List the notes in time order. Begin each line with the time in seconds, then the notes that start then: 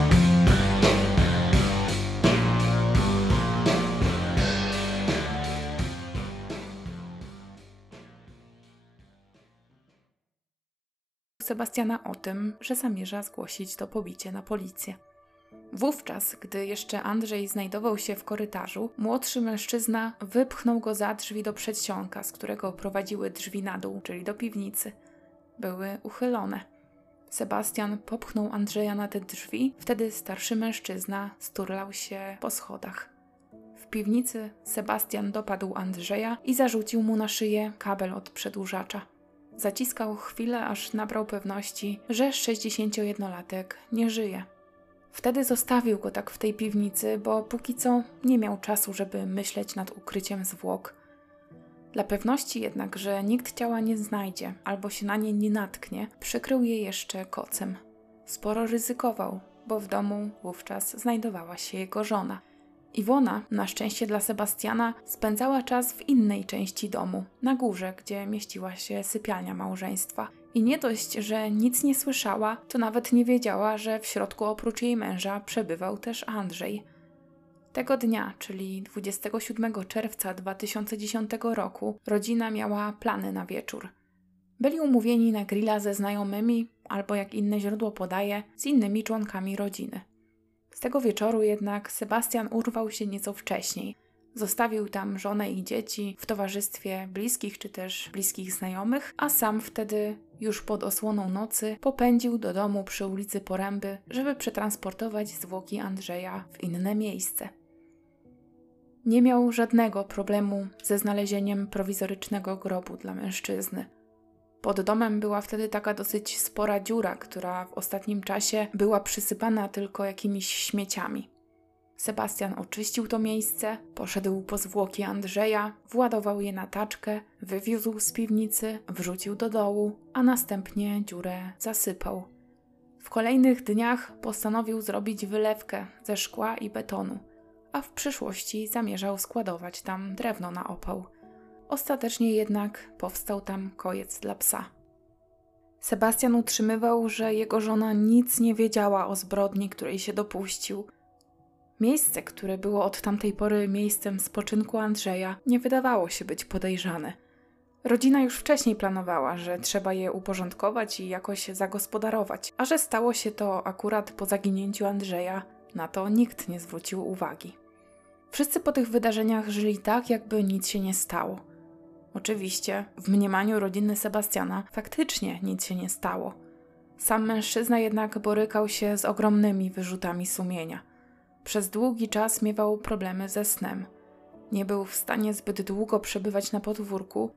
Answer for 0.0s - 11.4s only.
Already playing: D3
0.11 F2 F3, kick, open hi-hat
0.47 G1 G2, kick, open hi-hat
0.82 snare, open hi-hat
1.17 F1 F2, kick, open hi-hat
1.53 G1 G2, kick, open hi-hat
1.88 G1 G2, open hi-hat
2.24 A#1 A#2, snare, open hi-hat
2.60 open hi-hat
2.95 G1 G2, kick, open hi-hat
3.30 A#1 A#2, kick, open hi-hat
3.66 snare, open hi-hat
4.01 F1 F2, kick, snare, open hi-hat
4.37 G1 G2, kick, crash
4.72 open hi-hat
5.08 D2 D3, snare, open hi-hat
5.44 open hi-hat
5.79 F2 F3, kick, open hi-hat
6.15 G1 G2, kick, open hi-hat
6.50 snare, open hi-hat
6.85 F1 F2, kick, open hi-hat
7.21 G1 G2, kick, open hi-hat
7.56 G1 G2, open hi-hat
7.91 A#1 A#2, snare, open hi-hat
8.27 A#1 A#2, kick, open hi-hat
8.63 open hi-hat
8.98 G1 G2, kick, open hi-hat
9.34 A#1 A#2, snare, open hi-hat
9.70 C2 C3, high tom
9.88 snare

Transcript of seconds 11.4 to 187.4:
Sebastiana o tym, że zamierza zgłosić to pobicie na policję. Wówczas, gdy jeszcze Andrzej znajdował się w korytarzu, młodszy mężczyzna wypchnął go za drzwi do przedsionka, z którego prowadziły drzwi na dół, czyli do piwnicy. Były uchylone. Sebastian popchnął Andrzeja na te drzwi, wtedy starszy mężczyzna sturlał się po schodach. W piwnicy Sebastian dopadł Andrzeja i zarzucił mu na szyję kabel od przedłużacza. Zaciskał chwilę, aż nabrał pewności, że 61-latek nie żyje. Wtedy zostawił go tak w tej piwnicy, bo póki co nie miał czasu, żeby myśleć nad ukryciem zwłok. Dla pewności jednak, że nikt ciała nie znajdzie albo się na nie nie natknie, przykrył je jeszcze kocem. Sporo ryzykował, bo w domu wówczas znajdowała się jego żona– Iwona, na szczęście dla Sebastiana, spędzała czas w innej części domu, na górze, gdzie mieściła się sypialnia małżeństwa. I nie dość, że nic nie słyszała, to nawet nie wiedziała, że w środku oprócz jej męża przebywał też Andrzej. Tego dnia, czyli 27 czerwca 2010 roku, rodzina miała plany na wieczór. Byli umówieni na grilla ze znajomymi, albo jak inne źródło podaje, z innymi członkami rodziny. Z tego wieczoru jednak Sebastian urwał się nieco wcześniej. Zostawił tam żonę i dzieci w towarzystwie bliskich czy też bliskich znajomych, a sam wtedy, już pod osłoną nocy, popędził do domu przy ulicy Poręby, żeby przetransportować zwłoki Andrzeja w inne miejsce. Nie miał żadnego problemu ze znalezieniem prowizorycznego grobu dla mężczyzny. Pod domem była wtedy taka dosyć spora dziura, która w ostatnim czasie była przysypana tylko jakimiś śmieciami. Sebastian oczyścił to miejsce, poszedł po zwłoki Andrzeja, władował je na taczkę, wywiózł z piwnicy, wrzucił do dołu, a następnie dziurę zasypał. W kolejnych dniach postanowił zrobić wylewkę ze szkła i betonu, a w przyszłości zamierzał składować tam drewno na opał. Ostatecznie jednak powstał tam kojec dla psa. Sebastian utrzymywał, że jego żona nic nie wiedziała o zbrodni, której się dopuścił. Miejsce, które było od tamtej pory miejscem spoczynku Andrzeja, nie wydawało się być podejrzane. Rodzina już wcześniej planowała, że trzeba je uporządkować i jakoś zagospodarować, a że stało się to akurat po zaginięciu Andrzeja, na to nikt nie zwrócił uwagi. Wszyscy po tych wydarzeniach żyli tak, jakby nic się nie stało. Oczywiście, w mniemaniu rodziny Sebastiana faktycznie nic się nie stało. Sam mężczyzna jednak borykał się z ogromnymi wyrzutami sumienia. Przez długi czas miewał problemy ze snem. Nie był w stanie zbyt długo przebywać na podwórku,